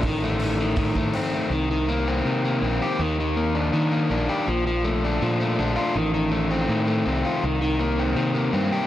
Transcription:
<<
  \new Staff \with { instrumentName = "Overdriven electric guitar" } { \time 4/4 \key c \dorian \tempo 4 = 162 ees8 a8 ees8 ees8 ees8 a8 c'8 a8 | ees8 ees8 bes8 c'8 ees8 bes8 c'8 g'8 | ees8 ees8 bes8 d'8 ees8 bes8 d'8 g'8 | f8 f8 a8 d'8 f8 a8 d'8 f'8 |
ees8 ees8 a8 c'8 ees8 a8 c'8 f'8 | ees8 ees8 bes8 c'8 ees8 bes8 c'8 g'8 | }
  \new Staff \with { instrumentName = "Picked electric bass" } { \clef bass \time 4/4 \key c \dorian a,,2 a,8 a,8 r4 | c,2 c4 bes,,8 r8 | ees,2 ees4 bes,,8 r8 | bes,,2 bes,4 bes,,8 r8 |
a,,2 a,4 c,8 r8 | c,2 c4 g,8 r8 | }
  \new DrumStaff \with { instrumentName = "Drums" } \drummode { \time 4/4 <hho bd>4 hho4 <hho bd>8 bd8 hho4 | r4 r4 r4 r4 | r4 r4 r4 r4 | r4 r4 r4 r4 |
r4 r4 r4 r4 | r4 r4 r4 r4 | }
>>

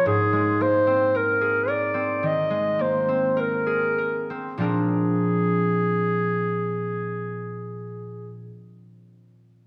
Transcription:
<<
  \new Staff \with { instrumentName = "Clarinet" } { \time 4/4 \key bes \mixolydian \tempo 4 = 48 aes'8 c''8 bes'8 d''8 ees''8 c''8 bes'8. r16 | aes'2. r4 | }
  \new Staff \with { instrumentName = "Harp" } { \time 4/4 \key bes \mixolydian <aes, bes bes'>16 aes16 bes16 c'16 bes'16 aes'16 bes'16 c'16 ees16 aes16 bes16 c'16 bes'16 aes'16 bes'16 c'16 | <bes, f c' d' bes'>1 | }
>>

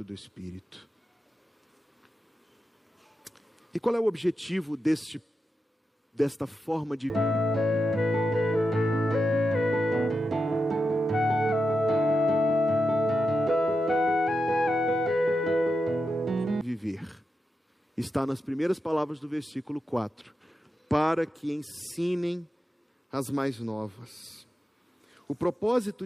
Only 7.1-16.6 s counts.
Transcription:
<<
  \new Staff \with { instrumentName = "Clarinet" } { \time 4/4 \key a \major \tempo 4 = 76 e''8 cis''8 b'8 b'16 a'16 a'8 cis''8 b'8. r16 | r4 fis''8 e''2~ e''8 | e''8 fis''8 gis''8 fis''8 b'4. r8 | }
  \new Staff \with { instrumentName = "Nylon-string guitar" } { \time 4/4 \key a \major << { <cis' e' a'>16 cis'16 e'16 cis'8 a'8 e'16 <cis' e'>16 cis'16 e'16 cis'8 a'8. | <e' a'>16 e'16 a'16 e'8 a'8 a'16 <e' a'>16 e'16 a'16 e'8 a'8. | <gis' b'>16 gis'16 b'16 gis'8 b'8 b'16 gis'16 gis'16 gis'16 gis'8 gis'8. | } \\ { <a, e>8 e8 a,8 e8 a,8 e8 a,8 b,16 cis16 | d8 a8 a,8 a8 d8 a8 a,8 cis16 d16 | e8 e'8 b,8 e'8 e8 e'8 b,8 fis16 gis16 | } >> }
>>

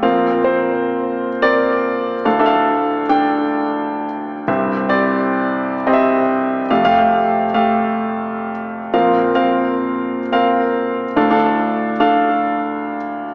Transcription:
<<
  \new Staff \with { instrumentName = "Grand piano" } { \time 4/4 \key bes \lydian \tempo 4 = 108 <c' bes' f''>8. <c' bes' c''>4. r16 <c' bes' d''>4~ <c' bes' d''>16 r16 | <d' a' f''>16 <d' a' e'' f''>4 r16 <d' a' g''>4.~ <d' a' g''>16 r8. | <c' g' e''>8. <c' g' d''>4. r16 <c' g' ees'' e''>4~ <c' g' ees'' e''>16 r16 | <a g' f''>16 <a g' f''>4 r16 <a g' f''>4.~ <a g' f''>16 r8. |
<c' bes' f''>8. <c' bes' f''>4. r16 <c' bes' f''>4~ <c' bes' f''>16 r16 | <d' a' f''>16 <d' a' f''>4 r16 <d' a' f''>4.~ <d' a' f''>16 r8. | }
  \new Staff \with { instrumentName = "Grand piano" } { \clef bass \time 4/4 \key bes \lydian <bes, f>1 | <d, a,>1 | <c, g,>1 | <f, c>1 |
<bes, f>1 | <d, a,>1 | }
>>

